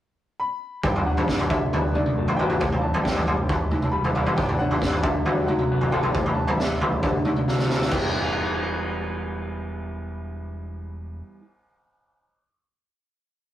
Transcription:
0.40 B5
0.83 G1 G2 G5, kick, floor tom
0.96 floor tom
1.05 G1 D3 F#5
1.17 floor tom
1.28 G1 D3, kick, snare
1.39 floor tom
1.50 D2 D3 E5, kick, floor tom
1.72 D2 B3, floor tom
1.94 D2 D3 D5, mid tom
2.06 mid tom
2.18 F#2 A3
2.28 floor tom
2.37 G1 F#4 G5, floor tom
2.50 floor tom
2.60 A1 A2, kick, floor tom
2.72 floor tom
2.82 A1 E3 A5
2.94 floor tom
3.03 A1 E3 G5, kick, snare
3.16 floor tom
3.27 F#1 G3, floor tom
3.49 E1 E3, kick, floor tom
3.71 E1 E3, mid tom
3.82 A5, mid tom
3.91 E1 G3 B5
4.04 floor tom
4.15 E1 E4, floor tom
4.26 floor tom
4.37 G1 G2 G5, kick, floor tom
4.49 floor tom
4.59 G1 D3 F#5
4.71 floor tom
4.82 G1 D3, kick, snare
4.92 floor tom
5.03 D2 D3 E5, kick, floor tom
5.25 D2 F#4, floor tom
5.41 G5
5.46 D2 F#3 F#5, mid tom
5.59 mid tom
5.71 F#2 B3
5.81 floor tom
5.91 G#1 A4 G5, floor tom
6.03 floor tom
6.14 A1 A2, kick, floor tom
6.26 B5, floor tom
6.34 A1 E3 A5
6.48 floor tom
6.57 A1 E3 E5, snare
6.81 C#2 G3, floor tom
7.03 D2 D3, kick, floor tom
7.25 D2 D3, mid tom
7.36 mid tom
7.48 D2 F#3, snare
7.59 snare
7.70 D2 E4, snare
7.82 snare
7.90 E1 E3 G3 B3 G5, kick, crash
7.94 E4

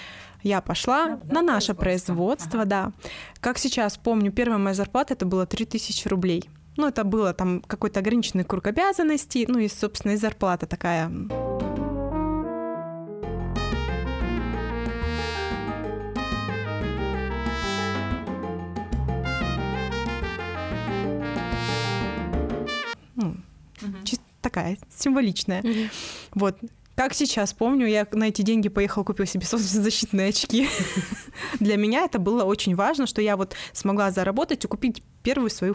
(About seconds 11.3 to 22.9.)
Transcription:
Already playing: A#1
11.30 C4
11.44 G3 G4, high bongo, high conga
11.60 G1 D4, high bongo, low bongo, high conga, high timbale, low timbale
11.76 C#3 C#4 D4, high conga, high timbale
11.94 C#4
12.09 F3 D#4 F4
12.42 A#3 E4 A#4
12.74 E3 E4
13.07 G#3 G#4
13.23 F1 F3 F4 F5, cowbell, high conga, low agogo
13.40 high conga, low agogo
13.56 G#3 G#4 D#5 G#5, cowbell, high conga, low timbale, low agogo
13.72 C2 A#4, cowbell, high conga
13.88 F3 F4 C5 F5, cowbell, high conga, low conga, low agogo
14.05 C4 A#4 C5 C6, high conga
14.20 A#1 F3 F4 F5, cowbell, high conga, low timbale, low agogo
14.37 G#3 C4 G#4 G#5, high conga, low agogo
14.53 D#4, cowbell, low agogo
14.69 A#3 A#4 A#5, high conga
14.86 A#3, cowbell, high conga, low timbale, low agogo
15.02 D#2 A#3 A#4 A#5, cowbell, low agogo
15.18 cowbell, high conga, low agogo
15.35 G4 G5 G6, high conga, low agogo
15.50 G#1, cowbell, high conga, low timbale
15.67 D#4 D#5 D#6, cowbell, high conga, low agogo
15.83 G#3 G#4 G#5, cowbell, high conga, low agogo
16.00 high conga, low agogo
16.16 C4 C5 D#5 C6, cowbell, high conga, low timbale, low agogo
16.32 G#2, cowbell, high conga
16.48 G#3 G#4 C5 G#5, cowbell, high conga, low conga, low agogo
16.65 D#4 A#4 D#5 D#6, high conga
16.80 C2 G#3 G#4 G#5, cowbell, high conga, low timbale, low agogo
16.97 G3 G4 A#4 G5, high conga, low agogo
17.13 G4, cowbell, high conga, low agogo
17.30 A#3 E4 A#4 A#5, high conga
17.46 cowbell, high conga, low timbale, low agogo
17.62 G2 G3 G4 G5, cowbell, high conga, low agogo
17.78 cowbell, high conga, low agogo
17.95 E4 E5 E6, high conga, high timbale, low agogo
18.10 F2, cowbell, high conga, high timbale
18.27 C4 C5 C6, cowbell, high conga, low timbale, low agogo
18.43 F3 F4 F5, cowbell, high conga, low agogo
18.59 high conga, low agogo
18.76 G#3 G#4 G#5, cowbell, high conga, low timbale, low agogo
18.91 C2, cowbell, high conga
19.08 F3 F4 F5, cowbell, high conga, low conga, low agogo
19.25 C4 C5 F5 C6, high conga
19.41 C2 F3 F4 D#5 F5, cowbell, high conga, low timbale, low agogo
19.57 G3 G4 A#4 G5, high conga, low agogo
19.73 C5, cowbell, high conga, low agogo
19.90 A#3 A#4 A#5, high conga
20.06 F4, cowbell, high conga, low timbale, low agogo
20.22 F2 A3 G4 A4 A5, cowbell, high conga, low agogo
20.39 F4, cowbell, high conga, low agogo
20.55 C4 D#4 D#5 D#6, high conga, low agogo
20.71 A#1 D#4, cowbell, high conga, low timbale
20.87 G3 C4 G4 G5, cowbell, high conga, low agogo
21.04 D3 D4 D5, cowbell, high conga, low agogo
21.20 A#3, high conga, low agogo
21.36 F3 A#3 F4 F5, cowbell, high conga, low timbale, low agogo
21.51 A#2, cowbell, high conga
21.68 D3 D4 D5, cowbell, high conga, low conga, low agogo
21.84 G3 G4 G5, high conga
22.00 D2 D3 D4 D5, cowbell, high conga, low timbale, low agogo
22.17 F3 F4 F5, high conga, low agogo
22.32 D2 D4 F4 G#4, cowbell, high conga, high timbale
22.49 D2 D4 F4 G#4, cowbell, high conga, high timbale
22.67 D5
22.84 A#4

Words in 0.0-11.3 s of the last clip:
Я пошла да, на наше производство, производство ага. да. Как сейчас помню, первая моя зарплата это было 3000 рублей. Ну, это было там какой-то ограниченный круг обязанностей, ну и, собственно, и зарплата такая,